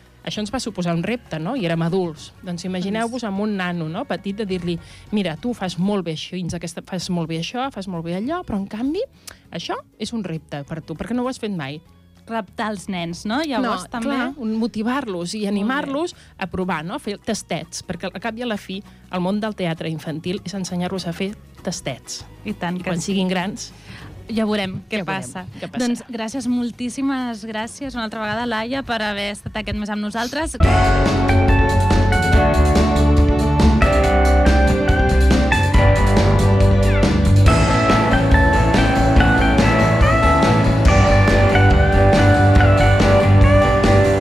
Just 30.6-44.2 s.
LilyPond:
<<
  \new Staff \with { instrumentName = "Pedal steel guitar" } { \time 4/4 \key a \mixolydian \tempo 4 = 141 fis''4. g''8 a''4. fis''8~ | fis''8 r2. e''8 | fis''4 g''4 g''4. a''8 | b''2. r4 |
e''8 e''4 g''8 a''4 g''4 | fis''8 g''8 e''4 e''4. r8 | d''8 d''4 fis''8 g''4 fis''4 | e''8 fis''8 d''4 d''4. r8 | }
  \new Staff \with { instrumentName = "String section" } { \time 4/4 \key a \mixolydian <cis' fis' a' cis''>1 | <d' fis' a' d''>2.~ <d' fis' a' d''>8 <d' g' c'' d''>8~ | <d' g' c'' d''>1 | <d' g' b' d''>1 |
<e' a' b' cis''>1~ | <e' a' b' cis''>1 | <d' g' b' d''>1~ | <d' g' b' d''>1 | }
  \new Staff \with { instrumentName = "Steel-string acoustic guitar" } { \time 4/4 \key a \mixolydian <fis a cis' fis' a'>8 <a cis' fis' a'>8 <fis a cis' fis' a'>8 <a cis' fis' a'>16 <cis' fis' a'>8 <cis' fis' a'>16 <a cis' fis' a'>8 <fis a cis' fis' a'>16 <cis' fis' a'>8 <cis' fis' a'>16 | <d a d' fis' a'>8 <a d' fis' a'>8 <d a d' fis' a'>8 <a d' fis' a'>16 <d' fis' a'>8 <d' fis' a'>16 <a d' fis' a'>8 <d a d' fis' a'>16 <d' fis' a'>16 <c' d' g' c''>8~ | <c' d' g' c''>8 <c' d' g' c''>8 <c' d' g' c''>8 <c' d' g' c''>16 <d' g' c''>8 <d' g' c''>16 <c' d' g' c''>8 <c' d' g' c''>16 <d' g' c''>8 <d' g' c''>16 | <g d' g' b'>8 <g d' g' b'>8 <g d' g' b'>8 <g d' g' b'>16 <d' g' b'>8 <d' g' b'>16 <g d' g' b'>8 <g d' g' b'>16 <d' g' b'>8 <d' g' b'>16 |
<a, e b cis' e' b'>8 <b cis' e' b'>8 <a, e b cis' e' b'>16 <b cis' e' b'>16 <b cis' e' b'>8. <b cis' e' b'>16 <b cis' e' b'>16 <b cis' e' b'>16 <a, e b cis' e' b'>8 <b cis' e' b'>16 <b cis' e' b'>16 | <a, e b cis' e' b'>8 <b cis' e' b'>8 <a, e b cis' e' b'>16 <b cis' e' b'>16 <b cis' e' b'>8. <b cis' e' b'>16 <b cis' e' b'>16 <b cis' e' b'>16 <a, e b cis' e' b'>8 <b cis' e' b'>16 <b cis' e' b'>16 | <g d' g' b'>8 <g d' g' b'>8 <g d' g' b'>16 <d' g' b'>16 <g d' g' b'>8. <d' g' b'>16 <g d' g' b'>8 <g d' g' b'>8 <g d' g' b'>16 <d' g' b'>16 | <g d' g' b'>8 <g d' g' b'>8 <g d' g' b'>8 <g d' g' b'>8. <d' g' b'>16 <g d' g' b'>8 <g d' g' b'>8 <g d' g' b'>16 <d' g' b'>16 | }
  \new Staff \with { instrumentName = "Clean electric guitar" } { \time 4/4 \key a \mixolydian <fis, cis fis a cis' fis'>1 | <d a d' fis'>2.~ <d a d' fis'>8 <c g c' d' g'>8~ | <c g c' d' g'>2.~ <c g c' d' g'>8 r8 | <g, d g b d' g'>1 |
<a, e b cis' a'>8 <b cis' a'>8 <a, e b cis' a'>8 <b cis' a'>4 <b cis' a'>8 <e b cis' a'>4 | <a, e b cis' a'>8 <b cis' a'>8 <a, e b cis' a'>8 <b cis' a'>4 <b cis' a'>8 <e b cis' a'>4 | <g, d g b d' g'>8 <g b d' g'>8 <g, d g b d' g'>8 <g b d' g'>4 <g b d' g'>8 <g b d' g'>4 | <g, d g b d' g'>8 <g b d' g'>8 <g, d g b d' g'>8 <g b d' g'>4 <g b d' g'>8 <g b d' g'>4 | }
  \new Staff \with { instrumentName = "Upright bass" } { \clef bass \time 4/4 \key a \mixolydian fis,,4 fis,,8 fis,,8 fis,,8 fis,,8 fis,,8 e,8 | d,8 d,8 d,8 d,8 d,4 cis,8 c,8 | c,4 c,8 c,8 c,8 c,8 c,8 fis,,8 | g,,8 g,,8 g,,8 g,,8 g,,4 d,8 g,,8 |
a,,8 a,,8 a,,8 a,,8 e,,8 a,,8 a,,8 a,,8 | a,,8 a,,8 a,,8 a,,8 a,,8 d,8 a,,8 a,,8 | g,,8 g,,8 g,,8 g,,8 d,8 g,,8 g,,8 g,,8 | g,,8 g,,8 g,,8 g,,8 g,,8 b,,8 g,,8 d,8 | }
  \new DrumStaff \with { instrumentName = "Drums" } \drummode { \time 4/4 <cymc bd>8 hh8 <hh sn>8 hh8 <hh bd>16 bd16 hh16 hh16 <hh sn>8 hh16 hh16 | <hh bd>8 hh16 hh16 <hh sn>8 hh8 <hh bd>16 bd16 hh8 <hh sn>8 <hh bd sn>16 hh16 | hh8 hh8 <hh sn>8 hh8 <hh bd>16 bd16 hh16 hh16 <hh sn>8 <hh sn>16 hh16 | <hh bd>8 hh16 hh16 <hh sn>8 hh8 <hh bd>16 bd16 hh8 <hh sn>8 hh16 hh16 |
<cymc bd>8 hho8 <hho sn>8 hho8 <hho bd>8 hho8 <hho sn>8 hho8 | <hho bd>8 hho8 <hho sn>8 hho8 <hho bd>8 hho8 <hho sn>8 hho8 | <cymc bd>8 hho8 <hho sn>8 hho8 <hho bd>8 hho8 <hho sn>8 hho8 | <hho bd>8 hho8 <hho sn>8 hho8 <hho bd>8 hho8 <hho sn>8 hho8 | }
>>